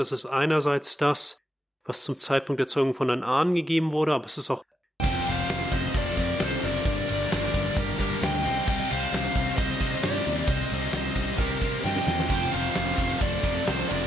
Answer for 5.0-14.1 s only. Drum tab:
CC |x---------------|----------------|x---------------|----------------|
RD |--x-x-x-x-x-x-x-|x-x-x-x-x-x-x-x-|--x-x-x-x-x-x-x-|x-x-x-x-x-x-----|
SD |----o-------o---|----o-------o---|----o-------o---|----o-------oooo|
BD |o-----o-o-o-----|o-----o-o-o-----|o-----o-o-o-----|o-----o-o-o-----|

CC |x---------------|
RD |--x-x-x-x-x-x-x-|
SD |----o-------o---|
BD |o-----o-o-o-----|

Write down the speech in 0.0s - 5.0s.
Das ist einerseits das, was zum Zeitpunkt der Zeugung von deinen Ahnen gegeben wurde, aber es ist auch